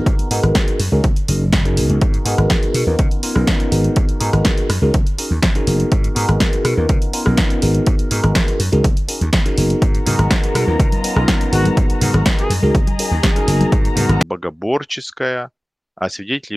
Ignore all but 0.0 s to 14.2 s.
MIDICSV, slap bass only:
0, 0, Header, 1, 3, 480
1, 0, Start_track
1, 0, Tempo, 487805
1, 64, Time_signature, 4, 2, 24, 8
1, 13998, End_track
2, 0, Start_track
2, 0, Title_t, "Slap bass"
2, 0, Program_c, 0, 36
2, 62, Note_on_c, 0, 44, 95
2, 182, Note_off_c, 0, 44, 0
2, 303, Note_on_c, 0, 44, 89
2, 380, Note_off_c, 0, 44, 0
2, 427, Note_on_c, 0, 32, 95
2, 499, Note_off_c, 0, 32, 0
2, 783, Note_on_c, 0, 42, 100
2, 860, Note_off_c, 0, 42, 0
2, 906, Note_on_c, 0, 37, 100
2, 979, Note_off_c, 0, 37, 0
2, 1265, Note_on_c, 0, 30, 98
2, 1743, Note_on_c, 0, 37, 86
2, 1757, Note_off_c, 0, 30, 0
2, 1820, Note_off_c, 0, 37, 0
2, 1865, Note_on_c, 0, 37, 88
2, 1939, Note_off_c, 0, 37, 0
2, 2219, Note_on_c, 0, 44, 87
2, 2298, Note_off_c, 0, 44, 0
2, 2343, Note_on_c, 0, 32, 96
2, 2418, Note_off_c, 0, 32, 0
2, 2700, Note_on_c, 0, 47, 96
2, 2779, Note_off_c, 0, 47, 0
2, 2823, Note_on_c, 0, 39, 95
2, 2897, Note_off_c, 0, 39, 0
2, 2941, Note_on_c, 0, 49, 94
2, 3019, Note_off_c, 0, 49, 0
2, 3303, Note_on_c, 0, 35, 85
2, 3378, Note_off_c, 0, 35, 0
2, 3659, Note_on_c, 0, 32, 86
2, 3813, Note_off_c, 0, 32, 0
2, 3901, Note_on_c, 0, 44, 95
2, 4019, Note_off_c, 0, 44, 0
2, 4143, Note_on_c, 0, 44, 89
2, 4220, Note_off_c, 0, 44, 0
2, 4262, Note_on_c, 0, 32, 93
2, 4337, Note_off_c, 0, 32, 0
2, 4621, Note_on_c, 0, 42, 103
2, 4699, Note_off_c, 0, 42, 0
2, 4741, Note_on_c, 0, 37, 95
2, 4817, Note_off_c, 0, 37, 0
2, 5223, Note_on_c, 0, 39, 87
2, 5298, Note_off_c, 0, 39, 0
2, 5581, Note_on_c, 0, 30, 84
2, 5734, Note_off_c, 0, 30, 0
2, 5824, Note_on_c, 0, 44, 99
2, 5975, Note_off_c, 0, 44, 0
2, 6064, Note_on_c, 0, 44, 94
2, 6141, Note_off_c, 0, 44, 0
2, 6187, Note_on_c, 0, 32, 99
2, 6259, Note_off_c, 0, 32, 0
2, 6542, Note_on_c, 0, 47, 98
2, 6619, Note_off_c, 0, 47, 0
2, 6666, Note_on_c, 0, 39, 102
2, 6739, Note_off_c, 0, 39, 0
2, 6782, Note_on_c, 0, 49, 97
2, 6860, Note_off_c, 0, 49, 0
2, 7150, Note_on_c, 0, 35, 86
2, 7221, Note_off_c, 0, 35, 0
2, 7507, Note_on_c, 0, 32, 87
2, 7657, Note_off_c, 0, 32, 0
2, 7741, Note_on_c, 0, 44, 97
2, 7861, Note_off_c, 0, 44, 0
2, 7984, Note_on_c, 0, 44, 90
2, 8061, Note_off_c, 0, 44, 0
2, 8107, Note_on_c, 0, 32, 98
2, 8179, Note_off_c, 0, 32, 0
2, 8461, Note_on_c, 0, 42, 99
2, 8539, Note_off_c, 0, 42, 0
2, 8587, Note_on_c, 0, 37, 100
2, 8660, Note_off_c, 0, 37, 0
2, 9066, Note_on_c, 0, 39, 85
2, 9139, Note_off_c, 0, 39, 0
2, 9424, Note_on_c, 0, 30, 84
2, 9576, Note_off_c, 0, 30, 0
2, 9662, Note_on_c, 0, 44, 93
2, 9815, Note_off_c, 0, 44, 0
2, 9903, Note_on_c, 0, 44, 91
2, 9980, Note_off_c, 0, 44, 0
2, 10026, Note_on_c, 0, 32, 97
2, 10099, Note_off_c, 0, 32, 0
2, 10381, Note_on_c, 0, 47, 96
2, 10459, Note_off_c, 0, 47, 0
2, 10504, Note_on_c, 0, 39, 98
2, 10578, Note_off_c, 0, 39, 0
2, 10623, Note_on_c, 0, 49, 94
2, 10700, Note_off_c, 0, 49, 0
2, 10984, Note_on_c, 0, 35, 89
2, 11058, Note_off_c, 0, 35, 0
2, 11340, Note_on_c, 0, 32, 85
2, 11494, Note_off_c, 0, 32, 0
2, 11583, Note_on_c, 0, 44, 92
2, 11699, Note_off_c, 0, 44, 0
2, 11822, Note_on_c, 0, 44, 92
2, 11900, Note_off_c, 0, 44, 0
2, 11945, Note_on_c, 0, 32, 97
2, 12019, Note_off_c, 0, 32, 0
2, 12300, Note_on_c, 0, 42, 102
2, 12379, Note_off_c, 0, 42, 0
2, 12424, Note_on_c, 0, 37, 99
2, 12498, Note_off_c, 0, 37, 0
2, 12904, Note_on_c, 0, 39, 89
2, 12978, Note_off_c, 0, 39, 0
2, 13261, Note_on_c, 0, 30, 88
2, 13414, Note_off_c, 0, 30, 0
2, 13502, Note_on_c, 0, 44, 96
2, 13655, Note_off_c, 0, 44, 0
2, 13741, Note_on_c, 0, 44, 91
2, 13819, Note_off_c, 0, 44, 0
2, 13864, Note_on_c, 0, 32, 97
2, 13938, Note_off_c, 0, 32, 0
2, 13998, End_track
3, 0, Start_track
3, 0, Title_t, "Muted slap bass strokes"
3, 188, Note_on_c, 9, 29, 40
3, 286, Note_off_c, 9, 29, 0
3, 1147, Note_on_c, 9, 29, 41
3, 1245, Note_off_c, 9, 29, 0
3, 4025, Note_on_c, 9, 29, 41
3, 4123, Note_off_c, 9, 29, 0
3, 7866, Note_on_c, 9, 29, 41
3, 7965, Note_off_c, 9, 29, 0
3, 11705, Note_on_c, 9, 29, 41
3, 11803, Note_off_c, 9, 29, 0
3, 13998, End_track
0, 0, End_of_file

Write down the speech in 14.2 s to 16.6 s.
богоборческая, а свидетели